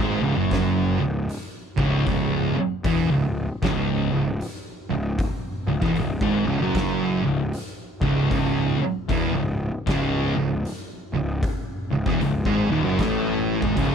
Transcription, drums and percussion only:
0.51 kick loud
0.51 snare loud
0.51 open hi-hat medium
1.29 open hi-hat medium
1.78 kick loud
2.07 kick medium
2.07 open hi-hat soft
2.84 kick loud
2.84 open hi-hat medium
3.63 kick loud
3.63 snare loud
3.63 open hi-hat medium
4.41 open hi-hat medium
5.19 kick loud
5.19 open hi-hat medium
5.82 kick loud
5.82 snare soft
5.96 open hi-hat medium
6.21 kick loud
6.75 kick loud
6.75 snare loud
6.75 open hi-hat medium
7.53 open hi-hat medium
8.02 kick loud
8.31 kick loud
8.31 open hi-hat soft
9.09 kick loud
9.09 open hi-hat medium
9.87 kick loud
9.87 snare loud
9.87 open hi-hat soft
10.65 open hi-hat soft
11.43 kick loud
11.43 open hi-hat medium
12.06 kick loud
12.06 snare soft
12.21 open hi-hat medium
12.45 kick loud
12.99 kick loud
12.99 snare loud
12.99 open hi-hat medium
13.62 kick medium
13.77 kick loud
13.77 open hi-hat medium

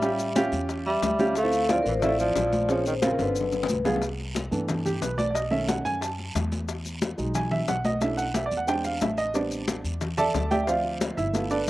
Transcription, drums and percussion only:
0.02 high bongo medium
0.02 high conga soft
0.02 long guiro medium
0.02 maracas medium
0.19 high bongo soft
0.19 high conga soft
0.19 maracas medium
0.35 high bongo medium
0.35 high conga loud
0.35 short guiro medium
0.35 maracas medium
0.52 high bongo soft
0.52 high conga soft
0.52 short guiro medium
0.52 maracas soft
0.69 high bongo medium
0.69 high conga soft
0.69 long guiro medium
0.69 maracas medium
0.85 high bongo soft
0.85 high conga soft
1.02 high bongo medium
1.02 low bongo medium
1.02 high conga medium
1.02 short guiro medium
1.02 maracas medium
1.19 high conga medium
1.19 short guiro medium
1.19 maracas soft
1.35 high bongo medium
1.35 high conga soft
1.35 long guiro medium
1.35 maracas medium
1.52 high conga soft
1.52 maracas medium
1.69 high bongo medium
1.69 high conga loud
1.69 short guiro medium
1.69 maracas medium
1.86 high conga soft
1.86 short guiro medium
1.86 maracas soft
2.02 high bongo medium
2.02 high conga soft
2.02 low conga medium
2.02 long guiro medium
2.02 maracas medium
2.19 high conga soft
2.19 maracas medium
2.36 high bongo medium
2.36 low bongo medium
2.36 high conga soft
2.36 short guiro medium
2.36 maracas medium
2.53 high conga medium
2.53 short guiro medium
2.53 maracas soft
2.69 high bongo medium
2.69 high conga soft
2.69 long guiro medium
2.69 maracas medium
2.86 high bongo soft
2.86 high conga soft
2.86 maracas medium
3.02 high bongo medium
3.02 high conga loud
3.02 short guiro medium
3.02 maracas medium
3.19 high bongo medium
3.19 high conga soft
3.19 short guiro medium
3.19 maracas soft
3.36 high conga soft
3.36 long guiro medium
3.36 maracas medium
3.41 low bongo medium
3.52 low bongo medium
3.52 high conga soft
3.52 maracas medium
3.63 low bongo loud
3.69 high conga medium
3.69 short guiro medium
3.69 maracas medium
3.85 low bongo medium
3.85 high conga medium
3.85 short guiro medium
3.85 maracas soft
3.96 low bongo medium
4.02 high bongo medium
4.02 high conga soft
4.02 long guiro medium
4.02 maracas medium
4.20 high conga soft
4.35 high bongo medium
4.35 high conga medium
4.35 short guiro medium
4.35 maracas medium
4.52 high conga soft
4.52 short guiro medium
4.52 maracas soft
4.69 high bongo medium
4.69 high conga soft
4.69 low conga medium
4.69 long guiro medium
4.69 maracas medium
4.86 high conga soft
4.86 low conga medium
4.86 maracas medium
5.02 high bongo medium
5.02 low bongo medium
5.02 high conga soft
5.02 short guiro medium
5.02 maracas medium
5.19 high conga medium
5.19 short guiro medium
5.19 maracas soft
5.35 high bongo medium
5.35 high conga soft
5.35 long guiro medium
5.35 maracas medium
5.52 high bongo soft
5.52 high conga soft
5.68 high bongo medium
5.68 high conga loud
5.68 short guiro medium
5.68 maracas medium
5.85 high bongo soft
5.85 high conga soft
5.85 short guiro medium
5.85 maracas soft
6.02 high bongo medium
6.02 high conga soft
6.02 long guiro medium
6.02 maracas medium
6.19 high bongo soft
6.19 high conga soft
6.35 high bongo medium
6.35 low bongo medium
6.35 high conga medium
6.35 short guiro medium
6.35 maracas medium
6.52 high conga medium
6.52 short guiro medium
6.52 maracas soft
6.68 high bongo medium
6.68 high conga soft
6.68 long guiro medium
6.68 maracas medium
6.85 high conga soft
6.85 maracas medium
7.02 high bongo medium
7.02 high conga loud
7.02 short guiro medium
7.02 maracas medium
7.18 high conga soft
7.18 short guiro medium
7.18 maracas soft
7.35 high bongo medium
7.35 high conga soft
7.35 low conga medium
7.35 long guiro medium
7.35 maracas medium
7.51 high conga soft
7.51 low conga medium
7.68 high bongo medium
7.68 low bongo medium
7.68 high conga soft
7.68 short guiro medium
7.68 maracas medium
7.85 high conga medium
7.85 short guiro medium
7.85 maracas soft
8.01 high bongo medium
8.01 high conga soft
8.01 long guiro medium
8.01 maracas medium
8.18 high bongo soft
8.18 high conga soft
8.18 maracas medium
8.34 high bongo medium
8.34 high conga loud
8.34 short guiro medium
8.34 maracas medium
8.51 high bongo soft
8.51 high conga soft
8.51 short guiro medium
8.51 maracas soft
8.68 high bongo medium
8.68 high conga soft
8.68 long guiro medium
8.68 maracas medium
8.84 high bongo soft
8.84 high conga soft
8.84 maracas medium
9.01 high bongo medium
9.01 low bongo medium
9.01 high conga medium
9.01 short guiro medium
9.01 maracas medium
9.18 short guiro medium
9.18 maracas soft
9.34 high bongo medium
9.34 high conga soft
9.34 long guiro medium
9.34 maracas medium
9.51 high conga soft
9.51 maracas medium
9.68 high bongo medium
9.68 high conga loud
9.68 short guiro medium
9.68 maracas medium
9.85 high conga soft
9.85 short guiro medium
9.85 maracas soft
10.01 high bongo medium
10.01 high conga soft
10.01 low conga medium
10.01 long guiro medium
10.01 maracas medium
10.18 high conga soft
10.18 low conga medium
10.18 maracas medium
10.34 high bongo medium
10.34 low bongo medium
10.34 high conga soft
10.34 short guiro medium
10.34 maracas medium
10.51 high conga medium
10.51 short guiro medium
10.51 maracas soft
10.67 high bongo medium
10.67 high conga soft
10.67 long guiro medium
10.67 maracas medium
10.84 high bongo soft
10.84 high conga soft
11.01 high bongo medium
11.01 high conga loud
11.01 short guiro medium
11.01 maracas medium
11.18 high bongo soft
11.18 high conga soft
11.18 short guiro medium
11.18 maracas soft
11.34 high bongo medium
11.34 high conga soft
11.34 long guiro medium
11.34 maracas medium
11.50 high bongo soft
11.50 high conga soft
11.50 maracas medium

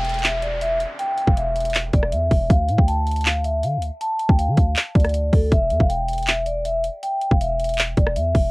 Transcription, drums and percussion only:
0.05 closed hi-hat medium
0.09 closed hi-hat medium
0.14 closed hi-hat medium
0.19 closed hi-hat medium
0.24 clap loud
0.24 closed hi-hat medium
0.42 closed hi-hat medium
0.61 closed hi-hat medium
0.80 closed hi-hat medium
0.99 closed hi-hat medium
1.18 closed hi-hat medium
1.27 kick loud
1.37 closed hi-hat medium
1.56 closed hi-hat medium
1.60 closed hi-hat medium
1.65 closed hi-hat medium
1.70 closed hi-hat medium
1.74 clap loud
1.74 closed hi-hat medium
1.93 kick loud
1.93 closed hi-hat medium
2.03 cross-stick medium
2.12 closed hi-hat loud
2.31 kick medium
2.31 open hi-hat medium
2.50 kick loud
2.50 closed hi-hat medium
2.69 closed hi-hat medium
2.78 kick loud
2.88 closed hi-hat medium
3.07 closed hi-hat medium
3.11 closed hi-hat medium
3.16 closed hi-hat medium
3.21 closed hi-hat medium
3.25 clap loud
3.25 closed hi-hat medium
3.44 closed hi-hat medium
3.63 closed hi-hat medium
3.82 closed hi-hat medium
4.01 closed hi-hat medium
4.19 closed hi-hat medium
4.29 kick loud
4.39 closed hi-hat medium
4.57 kick medium
4.57 closed hi-hat medium
4.76 clap loud
4.76 closed hi-hat medium
4.95 kick loud
4.95 closed hi-hat medium
5.00 closed hi-hat medium
5.05 cross-stick medium
5.05 closed hi-hat medium
5.09 closed hi-hat medium
5.14 closed hi-hat medium
5.33 kick medium
5.33 open hi-hat medium
5.52 kick loud
5.52 closed hi-hat medium
5.70 closed hi-hat medium
5.80 kick loud
5.90 closed hi-hat medium
6.08 closed hi-hat medium
6.13 closed hi-hat medium
6.18 closed hi-hat medium
6.23 closed hi-hat medium
6.27 clap loud
6.27 closed hi-hat medium
6.46 closed hi-hat medium
6.65 closed hi-hat loud
6.84 closed hi-hat medium
7.03 closed hi-hat medium
7.21 closed hi-hat medium
7.31 kick loud
7.41 closed hi-hat medium
7.59 closed hi-hat medium
7.64 closed hi-hat medium
7.69 closed hi-hat medium
7.74 closed hi-hat medium
7.78 clap loud
7.78 closed hi-hat medium
7.97 kick loud
7.97 closed hi-hat medium
8.07 cross-stick loud
8.16 closed hi-hat medium
8.35 kick medium
8.35 open hi-hat medium

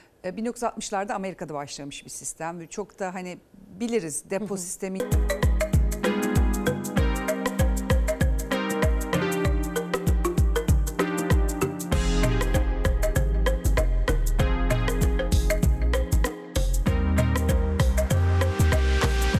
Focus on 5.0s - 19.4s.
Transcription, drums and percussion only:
5.00 high bongo medium
5.12 kick medium
5.12 high bongo medium
5.12 shaker medium
5.29 shaker medium
5.43 kick medium
5.43 cross-stick medium
5.43 low bongo soft
5.43 shaker medium
5.60 shaker medium
5.73 kick loud
5.73 low conga medium
5.73 shaker medium
5.92 shaker medium
6.04 cross-stick medium
6.04 shaker soft
6.23 low bongo medium
6.23 shaker soft
6.36 kick loud
6.36 high bongo medium
6.36 shaker medium
6.54 shaker medium
6.66 high bongo medium
6.66 low bongo medium
6.66 low conga medium
6.66 shaker soft
6.85 shaker soft
6.97 kick medium
6.97 low conga medium
6.97 shaker medium
7.16 shaker soft
7.28 shaker medium
7.46 cross-stick loud
7.46 high bongo medium
7.46 shaker medium
7.59 kick medium
7.59 high bongo medium
7.59 shaker medium
7.77 shaker medium
7.90 kick medium
7.90 cross-stick medium
7.90 low bongo medium
7.90 shaker medium
8.08 shaker soft
8.21 kick loud
8.21 low conga medium
8.21 shaker medium
8.39 shaker medium
8.52 cross-stick medium
8.52 shaker soft
8.70 low bongo medium
8.70 shaker medium
8.82 kick medium
8.82 cross-stick medium
8.82 high bongo medium
8.82 shaker medium
9.01 shaker medium
9.13 cross-stick medium
9.13 high bongo medium
9.13 low bongo medium
9.13 low conga medium
9.13 shaker soft
9.32 shaker soft
9.45 kick medium
9.45 low conga medium
9.45 shaker medium
9.63 shaker soft
9.76 shaker medium
9.94 cross-stick loud
9.94 high bongo medium
9.94 shaker medium
10.07 kick medium
10.07 high bongo medium
10.07 low bongo medium
10.07 shaker medium
10.25 shaker medium
10.38 kick medium
10.38 low bongo medium
10.38 shaker medium
10.56 shaker medium
10.68 kick loud
10.68 low conga medium
10.68 shaker medium
10.87 shaker medium
10.99 cross-stick medium
10.99 shaker soft
11.18 low bongo medium
11.18 shaker medium
11.30 kick medium
11.30 cross-stick medium
11.30 high bongo medium
11.30 shaker medium
11.49 shaker medium
11.61 high bongo medium
11.61 low bongo medium
11.61 low conga medium
11.61 shaker soft
11.80 shaker soft
11.92 kick loud
11.92 crash medium
11.92 low conga medium
11.92 shaker medium
12.24 mid tom medium
12.24 shaker medium
12.41 cross-stick loud
12.41 high bongo medium
12.41 shaker medium
12.54 kick medium
12.54 high bongo medium
12.54 low bongo medium
12.54 shaker medium
12.85 kick loud
12.85 cross-stick medium
12.85 shaker medium
13.03 shaker medium
13.16 low conga medium
13.16 shaker medium
13.46 cross-stick medium
13.46 shaker medium
13.65 low bongo medium
13.65 shaker medium
13.77 cross-stick medium
13.77 high bongo medium
13.77 shaker medium
14.08 cross-stick medium
14.08 high bongo medium
14.08 low bongo medium
14.08 low conga medium
14.08 shaker soft
14.27 shaker medium
14.40 kick loud
14.40 low conga medium
14.40 shaker medium
14.71 mid tom medium
14.71 shaker medium
14.88 cross-stick loud
14.88 high bongo medium
14.88 shaker medium
15.01 kick medium
15.01 high bongo medium
15.01 low bongo medium
15.01 shaker medium
15.32 kick medium
15.32 open hi-hat medium
15.32 shaker medium
15.50 shaker medium
15.63 kick loud
15.63 low conga medium
15.63 shaker medium
15.94 cross-stick loud
15.94 shaker soft
16.12 low bongo medium
16.12 shaker medium
16.24 cross-stick medium
16.24 high bongo medium
16.24 shaker medium
16.56 open hi-hat medium
16.56 high bongo medium
16.56 low bongo medium
16.56 low conga medium
16.56 shaker soft
16.74 shaker medium
16.87 kick loud
16.87 low conga medium
16.87 shaker medium
17.18 mid tom loud
17.18 shaker medium
17.36 cross-stick loud
17.36 high bongo medium
17.36 shaker medium
17.49 kick medium
17.49 high bongo medium
17.49 low bongo medium
17.49 shaker medium
17.80 kick medium
17.80 cross-stick medium
17.80 open hi-hat medium
17.80 shaker medium
17.98 shaker medium
18.10 low conga medium
18.10 shaker medium
18.41 cross-stick medium
18.41 shaker medium
18.60 low bongo medium
18.60 shaker medium
18.72 cross-stick medium
18.72 high bongo medium
18.72 shaker medium
19.03 cross-stick medium
19.03 clap loud
19.03 open hi-hat medium
19.03 high bongo medium
19.03 low bongo medium
19.03 low conga medium
19.03 shaker medium
19.22 shaker medium
19.34 kick loud
19.34 low conga medium
19.34 shaker medium

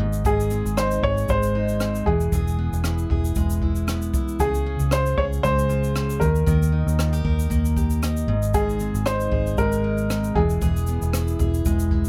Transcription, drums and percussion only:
0.13 shaker soft
0.25 kick loud
0.25 shaker medium
0.40 shaker soft
0.50 shaker soft
0.66 shaker medium
0.77 cross-stick medium
0.77 shaker medium
0.91 shaker soft
1.03 kick medium
1.18 shaker soft
1.28 kick medium
1.28 shaker medium
1.43 shaker medium
1.68 shaker soft
1.80 cross-stick medium
1.80 shaker medium
1.95 shaker soft
2.06 kick medium
2.20 shaker soft
2.32 kick loud
2.32 shaker medium
2.48 shaker soft
2.73 shaker soft
2.84 cross-stick medium
2.84 shaker medium
2.98 shaker soft
3.10 kick medium
3.25 shaker soft
3.35 kick medium
3.35 shaker medium
3.50 shaker medium
3.62 kick medium
3.75 shaker soft
3.88 cross-stick medium
3.88 shaker medium
4.02 shaker soft
4.14 kick medium
4.14 shaker medium
4.28 shaker soft
4.40 kick loud
4.40 shaker medium
4.54 shaker soft
4.80 shaker soft
4.91 cross-stick medium
4.91 shaker medium
5.06 shaker soft
5.18 kick medium
5.33 shaker soft
5.44 kick medium
5.44 shaker medium
5.59 shaker medium
5.70 shaker soft
5.84 shaker soft
5.96 cross-stick medium
5.96 shaker medium
6.10 shaker soft
6.21 kick medium
6.21 shaker medium
6.35 shaker soft
6.47 kick loud
6.47 shaker medium
6.62 shaker soft
6.88 shaker medium
6.99 cross-stick medium
6.99 shaker medium
7.13 shaker soft
7.25 kick medium
7.39 shaker soft
7.51 kick medium
7.51 shaker medium
7.65 shaker medium
7.77 kick medium
7.77 shaker soft
7.90 shaker soft
8.03 cross-stick medium
8.03 shaker medium
8.17 shaker soft
8.42 shaker soft
8.54 kick loud
8.54 shaker medium
8.69 shaker soft
8.79 shaker soft
8.95 shaker soft
9.06 cross-stick medium
9.06 shaker medium
9.20 shaker soft
9.32 kick medium
9.47 shaker soft
9.58 kick medium
9.58 shaker medium
9.72 shaker medium
9.98 shaker soft
10.10 cross-stick medium
10.10 shaker medium
10.24 shaker soft
10.35 kick loud
10.49 shaker soft
10.62 kick loud
10.62 shaker medium
10.77 shaker soft
10.87 shaker medium
11.02 shaker medium
11.13 cross-stick medium
11.13 shaker medium
11.28 shaker soft
11.39 kick medium
11.39 shaker soft
11.54 shaker soft
11.65 kick medium
11.65 shaker medium
11.79 shaker medium
11.91 kick medium
12.05 shaker soft

